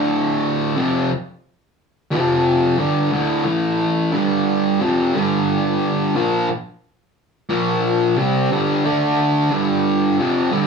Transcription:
distorted electric guitar
Already playing: D2 A2 D3
0.76 F2 C3 F3
2.11 F2 C3 F3
2.78 G2 D3 G3
3.12 D2 A2 D3
3.45 A2 E3 A3
4.12 G2 D3 G3
4.80 F2 C3 F3
5.14 G2 D3 G3
6.15 A#2 F3 A#3
7.49 A#2 F3 A#3
8.16 C3 G3 C4
8.51 G2 D3 G3
8.84 D3 A3 D4
9.51 G2 D3 G3
10.18 F2 C3 F3
10.51 G2 D3 G3

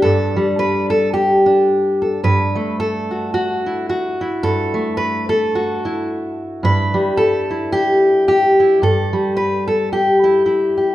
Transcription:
steel-string acoustic guitar
Already playing: G3 D4
0.02 G2 A4
0.36 G3
0.59 B4
0.90 A4
1.13 G4
1.46 D4
2.02 A4
2.24 G2 B4
2.55 A3
2.80 A4
3.11 F#4
3.34 F#4
3.66 E4
3.89 F#4
4.21 E4
4.43 G2 A4
4.74 A3
4.97 B4
5.29 A4
5.55 F#4
5.85 E4
6.63 G2 B4
6.94 G3
7.17 A4
7.50 E4
7.72 G4
8.28 G4
8.60 E4
8.82 G2 A4
9.13 G3
9.37 B4
9.68 A4
9.93 G4
10.24 E4
10.46 E4
10.77 G4

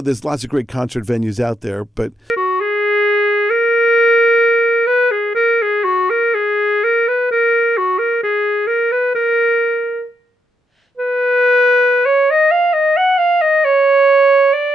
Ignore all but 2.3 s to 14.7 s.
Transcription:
clarinet
2.37 F#4
2.61 G#4
3.50 A#4
4.87 B4
5.11 G#4
5.35 A#4
5.62 G#4
5.84 F#4
6.10 A#4
6.34 G#4
6.84 A#4
7.08 B4
7.31 A#4
7.78 F#4
7.99 A#4
8.23 G#4
8.67 A#4
8.92 B4
9.15 A#4
10.98 B4
12.06 C#5
12.31 D#5
12.51 F5
12.73 D#5
12.97 F#5
13.18 F5
13.42 D#5
13.65 C#5
14.53 D5

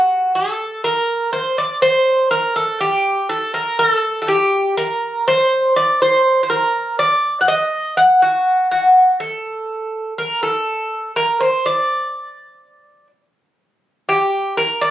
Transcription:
bouzouki
Already playing: F#4
0.35 A4
0.84 A#4
1.33 C5
1.58 D5
1.82 C5
2.31 A#4
2.56 A4
2.81 G4
3.29 A4
3.54 A#4
3.79 A4
4.22 A4
4.28 G4
4.77 A#4
5.28 C5
5.76 D5
6.02 C5
6.43 C5
6.50 A#4
6.99 D5
7.41 F#5
7.48 D#5
7.97 F#5
8.22 F#4
8.71 F#4
9.20 A4
10.18 A#4
10.43 A4
11.16 A#4
11.41 C5
11.66 D5
14.09 G4
14.57 A#4
14.81 D5

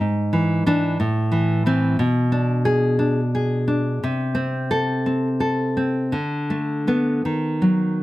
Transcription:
nylon-string guitar
0.00 G#2
0.33 E3
0.66 E3 D4
1.00 A2
1.32 E3
1.66 E3 C4
1.99 B2
2.32 D4
2.65 G#4
2.99 D4
3.35 G#4
3.68 D4
4.04 C3
4.35 C4
4.71 A4
5.06 C4
5.40 A4
5.77 C4
6.12 D3
6.50 A3
6.87 A3 B3
7.25 D#3
7.62 F#3

